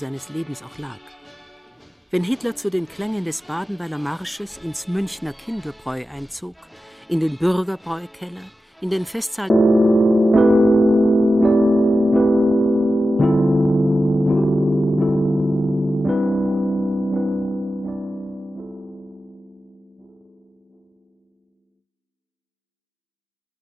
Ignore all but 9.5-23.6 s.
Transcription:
tine electric piano
Already playing: A3 E4 F4 G4 C5 D5
10.34 A3 C4 E4 G4
10.38 B4
11.40 A3 C4 E4 G4
11.45 D5
12.12 A3 C4 E4 G4
12.16 B4
13.19 D3 G3 C4 E4 F4
13.23 A4
14.26 D3 G3 C4 E4 F4
14.30 F#4
14.37 G4
14.98 D3 G3 C4 E4 F4
15.02 A4
16.05 G3 C4 D4 E4
16.09 B4
17.12 G3 C4 D4 E4
17.16 B4
17.83 G3 C4 D4 E4
17.88 D5
18.55 G3 C4 E4 F4
18.60 A4
19.98 G3 C4 E4 F4
20.02 G#4
20.09 A4
20.69 G3 C4 E4 F4
20.74 A4

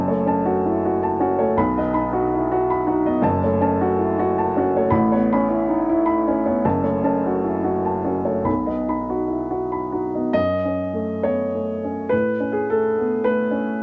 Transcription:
upright piano
Already playing: F#1 F#2 A5
0.08 A3 C#5
0.26 C#4 A5
0.45 F#4
0.66 E4
0.85 F#4
1.03 A5
1.20 C#4 F#4
1.39 A3 C#5
1.57 B1 B2 B5
1.77 B3 D#5
1.93 D#4 B5
2.13 F#4
2.34 E4
2.52 F#4
2.70 B5
2.87 D#4 F#4
3.06 B3 D#5
3.22 F#1 F#2 A5
3.44 A3 C#5
3.61 C#4 A5
3.81 F#4
3.99 E4
4.19 F#4
4.38 A5
4.57 C#4 F#4
4.76 A3 C#5
4.90 A1 A2 B5
5.12 B3 C#5
5.33 C#4 B5
5.49 E4
5.69 D#4
5.89 E4
6.06 B5
6.28 C#4 E4
6.46 B3 C#5
6.65 F#1 F#2 A5
6.83 A3 C#5
7.03 C#4 A5
7.26 F#4
7.44 E4
7.64 F#4
7.85 A5
8.04 C#4 F#4
8.25 A3 C#5
8.44 B1 B2 B5
8.66 B3 D#5
8.88 D#4 B5
9.10 F#4
9.28 E4
9.51 F#4
9.72 B5
9.92 D#4 F#4
10.15 B3 D#5
10.33 F#2 D#5
10.65 C#4
10.93 A3
11.23 B3 C#5
11.55 A3
11.84 C#4
12.09 A2 B4
12.40 C#4
12.52 G#4
12.70 A3 A4
12.98 B3
13.24 A3 B4
13.51 C#4

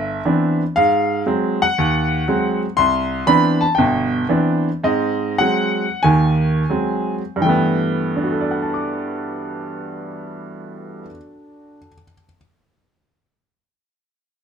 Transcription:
grand piano
Already playing: G1 E5
0.25 E3 B3 C4 D4
0.76 G#2 F5
1.26 F#3 G#3 C4
1.62 F#5
1.78 D#2
2.28 F#3 G#3 C4
2.77 C2 C6
3.27 E3 B3 C4 D4 B5
3.61 A5
3.75 G1 B2 G5
4.29 E3 B3 C4 D4
4.83 G#2 C4 D#5
5.38 F#3 G#3 C4 F#5
6.03 D#2 D#3 G#5
6.70 F#3 G#3 C4
7.36 G2
7.40 E3 G5
7.44 A3
7.49 B3
8.16 D4
8.24 F#4
8.32 A4
8.41 D5
8.51 F#5
8.62 A5
8.74 D6

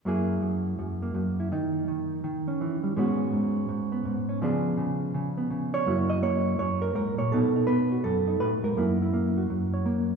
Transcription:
hollow-body jazz guitar
0.05 F#2 F#3 A#3 E4 G#4
0.42 F#2
0.79 F#2
1.02 A#3
1.14 F#2
1.40 E4
1.52 D#3 D#4
1.88 D#3
2.24 D#3
2.48 C#4
2.61 E3
2.83 G3
2.96 G#2 G#3 B3 C#4 F#4
3.33 G#2
3.69 G#2
3.92 B3
4.05 G#2
4.29 C#4
4.41 C#3 F3 B3 D4 G#4
4.77 C#3
5.14 C#3
5.38 B3
5.50 C#3
5.73 D4 C#5
5.86 F#2 A#3 E4 F#4
6.10 D#5
6.22 A#3 C#5
6.59 F#2 C#5
6.82 A#4
6.95 G#2 A#4
7.18 A#2 C#5
7.32 B2 B3 D#4 A4
7.56 D#4
7.67 B3 B4
7.92 F#4
8.04 F#2 A4
8.27 D#4
8.40 A2 B4
8.63 G#2 A#4
8.77 F#2 A#3 E4
9.02 E4
9.13 A#3
9.37 F#4
9.50 F#2
9.74 C#5
9.86 A#3

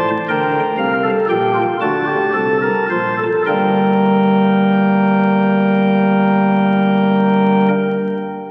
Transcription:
pipe organ
0.28 D2 D3 A#4 G5
0.78 C2 C3 F5
1.04 A4
1.29 A#1 A#2 G4 G5
1.55 F4
1.81 D2 D3 F#4 A5
2.07 G4
2.34 C2 C3 A4
2.62 A#4
2.90 A#1 A#2 C5
3.18 A4
3.46 G1 G2 G3 A#3 A#4 G5

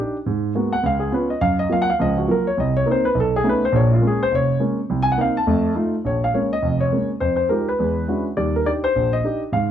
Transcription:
grand piano
Already playing: D4 D#4
0.00 G4
0.26 G#2
0.55 G#3 A#3 B3 F#4
0.73 F#5
0.83 C#2 F5
1.00 G#4
1.12 B3 C#4 F4 B4
1.30 D#5
1.41 F#2 F5
1.59 D#5
1.70 F#3 A#3 F4 F5
1.82 F#5
1.90 F5
1.99 C#2 F3 D#5
2.18 F#4
2.28 F#3 A#3 F4 A#4
2.47 C#5
2.57 C2 D#5
2.77 C#5
2.86 A#3 C4 D#4
2.91 C5
3.05 B4
3.15 B1
3.20 A4
3.36 G#4
3.44 A3 B3 C#4 D#4
3.49 B4
3.65 C5
3.72 A#1 A#2 C#5
3.94 F4
4.01 G#3 A#3 C#4
4.07 G#4
4.23 C5
4.31 F1 C#5
4.60 G#3 A#3 C#4
4.90 C2
5.03 G#5
5.12 F#5
5.18 A#3 C4 D#4 F5
5.37 A5
5.47 F2 A3
5.75 A3 D#4 F4
6.05 A#1 C#5
6.24 F5
6.34 G#3 A#3 C#4 C#5
6.53 D#5
6.62 F1 F2
6.80 C#5
6.92 G#3 A#3 C#4
7.20 F2 C5
7.36 C5
7.49 G#3 D#4 F4 G4 A#4
7.69 B4
7.79 E2 G#3
8.08 G#3 C#4 D4 E4 F#4
8.37 D#2 G3 D5
8.56 A#4
8.65 D4 D#4 G4 D5
8.84 C5
8.96 A#1
9.13 D#5
9.24 D4 D#4 G4
9.52 G#2 F5

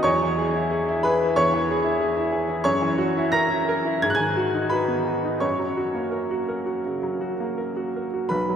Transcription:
grand piano
0.03 E2 C#5 C#6
0.23 E3
0.38 G#4
0.55 E4
0.71 G#4
0.89 E4
1.03 G#4 B4 B5
1.23 E4
1.36 E2 C#5 C#6
1.54 E3
1.71 G#4
1.84 E4
2.00 G#4
2.17 E4
2.32 G#4
2.49 E4
2.64 F#2 C#5 C#6
2.82 E3
2.98 F#4
3.17 E4
3.32 A#4 A#5 A#6
3.50 E4
3.69 A#4
3.85 E4
4.02 G#2 G#6
4.10 F#6
4.15 G#5 G#6
4.19 D#3
4.37 F#4
4.54 D#4
4.70 F#4 B4 B5
4.88 B3
5.07 F#4
5.25 D#4
5.40 F#2 C#5 C#6
5.59 F#3
5.77 F#4
5.94 A#3
6.11 A#4
6.31 F#4
6.49 A#4
6.66 F#4
6.86 C#3
7.03 F#3
7.21 F#4
7.40 A#3
7.58 A#4
7.77 F#4
7.96 A#4
8.14 F#4
8.29 B1 B4 B5
8.49 F#3

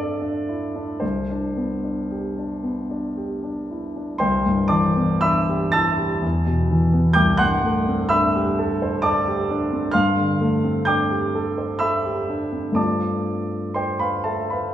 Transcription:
grand piano
Already playing: G2 C4 D4 A4 D5 E5 F5
0.21 D4
0.49 E4
0.76 D4
1.00 C2 C5
1.31 D4
1.57 B3
1.84 D4
2.11 G4
2.38 D4
2.63 B3
2.90 D4
3.17 G4
3.43 D4
3.71 E4
3.96 D4
4.18 C2 C5 G5 C6
4.46 G2
4.68 E3 D5 A5 D6
4.96 B3
5.21 D4 E5 B5 E6
5.49 G4
5.72 E4 A5 E6 A6
5.98 G4
6.22 E2
6.46 B2
6.71 E3
6.93 B3
7.13 C2 G5 D6 G6
7.37 G2 F#5 C6 F#6
7.63 A3
7.88 C4
8.09 D4 E5 B5 E6
8.35 G4
8.59 A4
8.82 C5
9.02 A4 D5 A5 D6
9.27 G4
9.51 D4
9.72 C4
9.91 G2 F5 C6 F6
10.17 D3
10.41 A3
10.64 C4
10.85 D4 G5 D6 G6
11.11 G4
11.35 A4
11.58 C5
11.79 A4 E5 B5 E6
12.06 G4
12.29 D4
12.52 C4
12.72 G2 A3 C4 D4 D6
12.76 F4 D5 A5
13.74 C5 G5 C6
13.99 B4 F5 B5
14.24 A4 E5 A5
14.50 B4 F5 B5

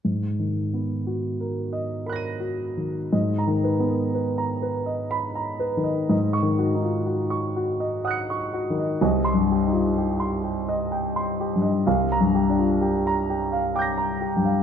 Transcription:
grand piano
0.05 G#2
0.39 D#3
0.74 B3
1.07 F#4
1.41 A#4
1.73 D#5
2.06 A#4 B5 F#6
2.13 A#6 D#7
2.40 F#4
2.77 D#3
3.12 G#2 D#5
3.38 A#5
3.47 D#3
3.64 B4
3.80 B3
3.88 A#4
4.14 B4
4.38 A#5
4.62 B4
4.86 D#5
5.11 B5
5.35 A#5
5.60 B4
5.77 D#3
5.84 D#5
6.09 G#2 D#5
6.33 C#6
6.43 D#3
6.59 F#4
6.75 D#4
6.83 F4
7.06 F#4
7.30 C#6
7.56 F#4
7.80 D#5
8.05 F#5 D#6 F#6
8.11 C#7
8.30 C#6
8.54 F#4
8.70 D#3
8.79 D#5
9.01 C2 D#5
9.25 C6
9.34 G2
9.51 G4
9.67 D#4
9.72 F4
9.98 G4
10.20 C6
10.44 G4
10.69 D#5
10.92 G5
11.16 C6
11.40 G4
11.56 G2
11.62 D#5
11.86 C2 F5
12.12 A#5
12.21 G2
12.34 G4
12.50 D4
12.59 F4
12.81 G4
13.07 A#5
13.30 G4
13.52 F5
13.75 G5 D6 G6
13.82 A#6
13.98 A#5
14.21 G4
14.37 G2
14.45 F5

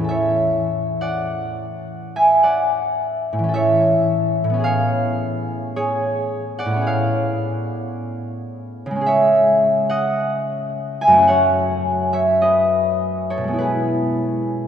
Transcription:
harp
Already playing: E2 A2 E3 B3 E4 G#4
0.00 C#4 A4
0.09 C#5 E5
1.01 D5 F#5
2.16 E5 G#5
2.43 D5 F#5
3.33 A2
3.39 E3
3.44 C#4
3.49 A4
3.54 C#5 E5
4.44 A2
4.50 B3
4.54 C#4
4.60 G#4
4.64 C#5 F5
5.76 G#4 C#5
6.59 D5 F#5
6.66 A2
6.71 B3
6.76 C#4
6.81 G#4
6.86 C#5 F5
8.86 C#3
8.91 G#3
8.96 C#4
9.01 G#4
9.06 C#5 E5
9.90 D#5 F#5
11.01 E5 G#5
11.08 F#2
11.12 A3
11.18 C#4
11.22 F#4
11.28 C#5 F#5
12.13 C#5 E5
12.42 B4 D#5
13.30 A4 C#5
13.38 B2
13.44 G#3
13.48 B3
13.53 E4
13.58 G#4 B4

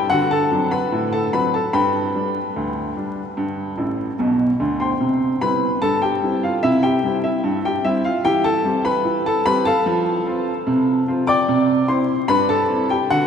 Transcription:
upright piano
Already playing: G4 G5
0.10 D3 F#4 F#5
0.31 A4 A5
0.51 F#3 C4 D4
0.71 B4 B5
0.92 A2
1.13 A4 A5
1.33 F#3 C4 D4 B4 B5
1.54 A4 A5
1.73 G2 B4 G5 B5
2.15 G3 D4
2.56 D2
2.97 G3 D4
3.37 G2
3.77 A1 A2
4.19 B1 B2
4.60 D2 D3
4.80 C5 G5 C6
5.00 C3
5.41 G3 C4 E4 B4 B5
5.82 G2 A4 A5
6.02 G4 G5
6.23 G3 C4 E4
6.43 F4 F5
6.63 C3 E4 E5
6.83 G4 G5
7.04 G3 C4 E4
7.24 E4 E5
7.44 G2
7.65 G4 G5
7.84 G3 C4 E4 E5
8.05 F4 F5
8.25 E3 G4 G5
8.44 A4 A5
8.64 G3 C4 G4
8.85 B4 B5
9.05 E3
9.26 A4 A5
9.46 G3 C4 G4 B4 B5
9.65 A4 F5 A5
9.86 F3
10.27 C4 F4
10.67 C3
11.08 C4 F4
11.27 D5 G5 D6
11.48 C3
11.88 C4 E4 C5 C6
12.28 G2 B4 B5
12.49 A4 A5
12.70 C4 E4
12.90 G4 G5
13.10 D3 F#4 F#5

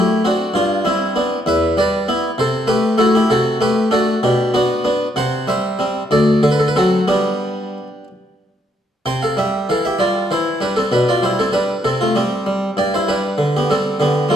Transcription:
harpsichord
Already playing: A3 E4 G4
0.25 C4 D4 F#4
0.54 G2 D4 F4
0.85 G3 C4 E4
1.16 B3 D4
1.46 E2 B4 E5
1.77 G3 B4 D5
2.08 B3 E4
2.38 C3 A4 C5
2.67 A3 G4 B4
2.98 A3 E4 F#4 A4
3.15 E4 G4
3.30 C3 F#4 A4
3.61 A3 G4 B4
3.91 A3 D4 F#4 A4
4.23 B2 D4 G4
4.54 B3 D4 F#4
4.84 B3 D4
5.16 C3 C5 F#5
5.47 G3 C5 E5
5.79 G3 C4
6.11 D2 A4 D5
6.43 D3 A4
6.51 B4
6.59 A4
6.68 B4
6.76 F#3 C4 F#4 A4
7.08 G3 B3 D4 G4
9.06 C3 C5 G5
9.22 A4 F5
9.37 G3 G4 E5
9.69 E3 A4 F5
9.85 G4 E5
9.99 G3 F4 D5
10.31 E3 E4 C5
10.61 G3 D4 B4
10.76 C4 A4
10.92 B2 D4 B4
11.09 F4 D5
11.23 G3 E4 C5
11.39 C4 A4
11.52 G3 D4 B4
11.84 C3 C4 A4
12.01 A3 F4
12.15 G3 C4 G4
12.46 G3
12.77 G2 G4 D5
12.94 E4 C5
13.08 G3 D4 B4
13.38 D3
13.57 B3 G4
13.70 G3 C4 A4
14.00 D3 B3 G4
14.29 G3 A3 F4

